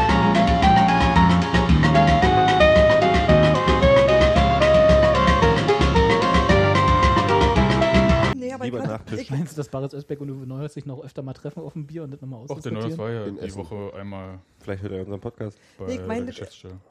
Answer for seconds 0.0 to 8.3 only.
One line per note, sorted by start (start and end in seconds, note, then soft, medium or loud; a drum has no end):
0.00 0.11 A5 loud
0.08 0.54 A#1 loud
0.08 0.60 A#2 medium
0.08 0.18 G#3 medium
0.08 0.18 C#4 medium
0.08 0.18 F4 medium
0.08 0.21 G#4 medium
0.08 0.21 C#5 medium
0.08 0.21 F5 medium
0.08 0.35 A#5 loud
0.08 0.22 A#5 medium
0.08 kick medium
0.08 cross-stick medium
0.08 ride soft
0.22 0.32 G#3 medium
0.22 0.32 C#4 medium
0.22 0.32 F4 medium
0.22 0.31 G#4 medium
0.22 0.31 C#5 medium
0.22 0.31 F5 medium
0.22 0.32 A#5 medium
0.34 0.58 G#3 medium
0.34 0.58 C#4 medium
0.34 0.58 F4 medium
0.34 0.74 G#4 soft
0.34 0.74 C#5 medium
0.34 0.60 F5 medium
0.34 0.74 F5 medium
0.34 0.75 A#5 medium
0.34 cross-stick medium
0.34 ride soft
0.47 kick medium
0.47 ride medium
0.62 1.08 A#1 medium
0.62 1.13 F3 medium
0.62 0.70 G#3 medium
0.62 0.70 C#4 medium
0.62 0.71 F4 medium
0.62 0.87 G5 loud
0.62 kick medium
0.62 cross-stick medium
0.62 ride soft
0.76 1.12 G#3 medium
0.76 1.12 C#4 medium
0.76 1.12 F4 medium
0.76 0.87 C#5 soft
0.76 0.87 F5 soft
0.76 0.88 A#5 soft
0.76 cross-stick medium
0.87 1.00 G#4 medium
0.87 1.01 C#5 medium
0.87 1.00 F5 medium
0.87 1.14 G#5 loud
0.87 0.99 A#5 medium
0.87 ride soft
1.00 1.14 C#5 soft
1.00 1.14 F5 soft
1.00 1.14 A#5 soft
1.00 kick medium
1.00 cross-stick medium
1.00 ride soft
1.15 1.38 F2 loud
1.15 1.66 A#2 medium
1.15 1.50 G#3 medium
1.15 1.50 C#4 medium
1.15 1.51 F4 medium
1.15 1.40 G#4 medium
1.15 1.40 C#5 medium
1.15 1.41 F5 medium
1.15 1.28 A#5 medium
1.15 1.41 A#5 medium
1.15 kick medium
1.15 ride soft
1.29 cross-stick medium
1.41 1.52 G#4 medium
1.41 1.53 C#5 medium
1.41 1.53 F5 medium
1.41 1.53 A#5 medium
1.41 ride soft
1.53 1.65 A#1 medium
1.53 1.64 G#4 medium
1.53 1.64 C#5 medium
1.53 1.64 F5 medium
1.53 1.64 A#5 medium
1.53 kick medium
1.53 cross-stick medium
1.53 ride soft
1.69 2.14 D#2 medium
1.69 2.20 F3 medium
1.69 1.91 G#3 medium
1.69 1.92 C#4 medium
1.69 1.92 F4 medium
1.69 kick medium
1.69 ride soft
1.82 1.93 C#5 soft
1.82 1.94 F5 soft
1.82 1.94 A#5 soft
1.82 cross-stick medium
1.94 2.12 G#3 medium
1.94 2.13 C#4 soft
1.94 2.13 F4 medium
1.94 2.07 G#4 medium
1.94 2.07 C#5 medium
1.94 2.23 F5 loud
1.94 2.06 F5 medium
1.94 2.06 A#5 medium
1.94 ride soft
2.07 2.21 C#5 soft
2.07 2.20 F5 soft
2.07 2.20 A#5 soft
2.07 kick medium
2.07 cross-stick medium
2.07 ride soft
2.22 2.68 G#1 loud
2.22 2.73 G#2 medium
2.22 2.47 F#3 medium
2.22 2.48 C4 medium
2.22 2.48 D#4 medium
2.22 2.34 F#4 medium
2.22 2.35 G#4 medium
2.22 2.35 C5 medium
2.22 2.35 D#5 medium
2.22 2.60 F#5 loud
2.22 kick medium
2.22 cross-stick medium
2.22 ride soft
2.36 2.45 F#4 medium
2.36 2.45 G#4 medium
2.36 2.45 C5 medium
2.36 2.45 D#5 medium
2.48 2.87 F#4 medium
2.48 2.87 G#4 medium
2.48 2.88 C5 soft
2.48 2.88 D#5 medium
2.48 cross-stick medium
2.48 ride soft
2.60 2.97 F#3 medium
2.60 2.98 C4 medium
2.60 2.98 D#4 medium
2.60 2.98 D#5 loud
2.60 kick medium
2.60 ride soft
2.76 3.21 G#1 medium
2.76 3.26 D#3 medium
2.76 kick medium
2.76 cross-stick medium
2.76 ride soft
2.89 3.00 G#4 soft
2.89 3.01 C5 soft
2.89 3.01 D#5 soft
2.89 cross-stick medium
3.01 3.18 F#3 medium
3.01 3.18 C4 medium
3.01 3.18 D#4 medium
3.01 3.14 F#4 medium
3.01 3.13 G#4 medium
3.01 3.13 C5 medium
3.01 3.12 D#5 medium
3.01 3.27 F5 loud
3.01 ride soft
3.13 3.27 G#4 soft
3.13 3.27 C5 soft
3.13 3.27 D#5 soft
3.13 kick medium
3.13 cross-stick medium
3.13 ride soft
3.28 3.52 D#2 loud
3.28 3.80 G#2 medium
3.28 3.54 F#3 soft
3.28 3.54 C4 medium
3.28 3.54 D#4 medium
3.28 3.53 F#4 medium
3.28 3.54 G#4 medium
3.28 3.54 C5 medium
3.28 3.56 D#5 medium
3.28 3.55 D#5 medium
3.28 kick medium
3.28 ride soft
3.43 cross-stick medium
3.54 3.66 F#4 medium
3.54 3.66 G#4 soft
3.54 3.81 C5 medium
3.54 3.67 C5 medium
3.54 3.67 D#5 medium
3.54 ride soft
3.66 3.79 G#1 medium
3.66 4.04 F#3 medium
3.66 4.04 C4 medium
3.66 4.04 D#4 medium
3.66 3.77 F#4 medium
3.66 3.77 G#4 medium
3.66 3.77 C5 medium
3.66 3.77 D#5 medium
3.66 kick medium
3.66 cross-stick medium
3.66 ride soft
3.82 4.28 C2 medium
3.82 4.33 D#3 medium
3.82 4.07 C#5 loud
3.82 kick medium
3.82 ride soft
3.95 4.07 G#4 soft
3.95 4.07 C5 soft
3.95 4.08 D#5 soft
3.95 cross-stick medium
4.07 4.24 F#3 medium
4.07 4.24 C4 medium
4.07 4.25 D#4 medium
4.07 4.20 F#4 medium
4.07 4.20 G#4 medium
4.07 4.20 C5 medium
4.07 4.36 D#5 medium
4.07 4.19 D#5 medium
4.07 ride medium
4.20 4.34 G#4 soft
4.20 4.34 C5 soft
4.20 4.34 D#5 soft
4.20 kick medium
4.20 cross-stick medium
4.20 ride soft
4.35 4.81 C#2 loud
4.35 4.86 C#3 medium
4.35 4.61 F3 medium
4.35 4.61 G#3 medium
4.35 4.61 C4 medium
4.35 4.48 F4 medium
4.35 4.48 C5 medium
4.35 4.48 C#5 medium
4.35 4.60 F5 medium
4.35 4.48 F5 medium
4.35 kick medium
4.35 cross-stick medium
4.35 ride soft
4.49 4.58 F4 medium
4.49 4.58 C5 medium
4.49 4.58 C#5 medium
4.49 4.58 F5 medium
4.60 5.01 F4 soft
4.60 5.01 C5 medium
4.60 5.01 C#5 soft
4.60 5.16 D#5 medium
4.60 5.01 F5 medium
4.60 cross-stick medium
4.60 ride medium
4.74 5.11 F3 medium
4.74 5.11 G#3 medium
4.74 5.11 C4 medium
4.74 kick medium
4.74 ride soft
4.89 5.34 C#2 medium
4.89 5.40 G#2 medium
4.89 kick medium
4.89 cross-stick medium
4.89 ride soft
5.03 5.14 C5 soft
5.03 5.14 C#5 soft
5.03 5.15 F5 medium
5.03 cross-stick medium
5.14 5.31 F3 medium
5.14 5.31 G#3 medium
5.14 5.31 C4 medium
5.14 5.27 F4 medium
5.14 5.41 C5 medium
5.14 5.27 C5 medium
5.14 5.26 C#5 medium
5.14 5.25 F5 medium
5.14 ride medium
5.27 5.41 C5 soft
5.27 5.41 C#5 soft
5.27 5.40 F5 soft
5.27 kick medium
5.27 cross-stick medium
5.27 ride medium
5.41 5.65 G#1 loud
5.41 5.93 C#3 medium
5.41 5.67 F3 medium
5.41 5.67 G#3 medium
5.41 5.67 C4 medium
5.41 5.66 F4 medium
5.41 5.54 A#4 medium
5.41 5.67 C5 medium
5.41 5.67 C#5 medium
5.41 5.68 F5 medium
5.41 kick medium
5.41 ride soft
5.56 cross-stick medium
5.67 5.79 F4 medium
5.67 5.80 G#4 medium
5.67 5.80 C5 medium
5.67 5.80 C#5 soft
5.67 5.80 F5 medium
5.67 ride soft
5.79 5.92 C#2 medium
5.79 6.17 F3 medium
5.79 6.17 G#3 medium
5.79 6.18 C4 medium
5.79 5.90 F4 medium
5.79 5.91 C5 medium
5.79 5.91 C#5 medium
5.79 5.91 F5 medium
5.79 kick medium
5.79 cross-stick medium
5.79 ride soft
5.95 6.41 G#1 medium
5.95 6.46 G#2 medium
5.95 6.22 A#4 medium
5.95 kick medium
5.95 ride soft
6.09 6.20 C5 soft
6.09 6.21 C#5 soft
6.09 6.21 F5 medium
6.09 cross-stick medium
6.21 6.44 F3 medium
6.21 6.44 G#3 medium
6.21 6.44 C4 medium
6.21 6.34 F4 medium
6.21 6.48 C5 medium
6.21 6.34 C5 medium
6.21 6.34 C#5 medium
6.21 6.33 F5 medium
6.21 ride medium
6.34 6.48 C5 soft
6.34 6.48 C#5 soft
6.34 6.47 F5 soft
6.34 kick medium
6.34 cross-stick medium
6.34 ride soft
6.49 6.94 G1 loud
6.49 7.00 G2 medium
6.49 6.85 F3 medium
6.49 6.85 A#3 medium
6.49 6.85 D4 medium
6.49 6.61 G4 medium
6.49 6.62 A#4 medium
6.49 6.74 D5 medium
6.49 6.62 D5 medium
6.49 6.62 F5 medium
6.49 kick medium
6.49 cross-stick medium
6.49 ride soft
6.63 6.72 G4 medium
6.63 6.72 A#4 medium
6.63 6.72 D5 medium
6.63 6.72 F5 medium
6.75 7.14 G4 soft
6.75 7.15 A#4 medium
6.75 7.30 C5 medium
6.75 7.15 D5 medium
6.75 7.15 F5 medium
6.75 cross-stick medium
6.75 ride soft
6.87 7.24 F3 medium
6.87 7.24 A#3 medium
6.87 7.24 D4 medium
6.87 kick medium
6.87 ride medium
7.02 7.48 G1 medium
7.02 7.53 D3 medium
7.02 kick medium
7.02 cross-stick medium
7.02 ride soft
7.16 7.28 A#4 soft
7.16 7.28 D5 soft
7.16 7.28 F5 medium
7.16 cross-stick medium
7.28 7.44 F3 medium
7.28 7.44 A#3 medium
7.28 7.44 D4 medium
7.28 7.41 G4 medium
7.28 7.54 A#4 medium
7.28 7.41 A#4 medium
7.28 7.41 D5 medium
7.28 7.40 F5 medium
7.28 ride soft
7.41 7.55 A#4 soft
7.41 7.55 D5 soft
7.41 7.54 F5 soft
7.41 kick medium
7.41 cross-stick medium
7.41 ride soft
7.55 7.78 C2 loud
7.55 8.07 C3 medium
7.55 7.92 G3 medium
7.55 7.92 A#3 medium
7.55 7.81 E4 medium
7.55 7.92 E4 medium
7.55 7.80 G#4 medium
7.55 7.81 A#4 medium
7.55 7.82 C5 medium
7.55 7.82 E5 medium
7.55 kick medium
7.55 ride soft
7.70 cross-stick medium
7.81 7.93 E4 soft
7.81 7.93 A#4 medium
7.81 7.93 C5 medium
7.81 8.31 E5 medium
7.81 7.94 E5 medium
7.81 ride soft
7.93 8.05 C2 medium
7.93 8.30 G3 medium
7.93 8.31 A#3 medium
7.93 8.04 E4 medium
7.93 8.31 E4 medium
7.93 8.04 A#4 medium
7.93 8.04 C5 medium
7.93 8.04 E5 medium
7.93 kick medium
7.93 cross-stick medium
7.93 ride soft
8.09 8.33 C2 medium
8.09 8.33 G2 medium
8.09 kick medium
8.09 ride soft
8.23 8.33 A#4 soft
8.23 8.33 C5 soft
8.23 8.33 E5 soft
8.23 cross-stick medium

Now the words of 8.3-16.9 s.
Nee, aber Lieber Nachtisch. ich, Meinst du, dass Baris Özbek und Uwe Neuhaus sich noch öfter mal treffen auf dem Bier und das nochmal Auch der Neues ausdiskutieren? war ja In die Essen. Woche einmal Vielleicht hört er unseren Podcast. bei Nee, ich meine, der Geschäftsstelle.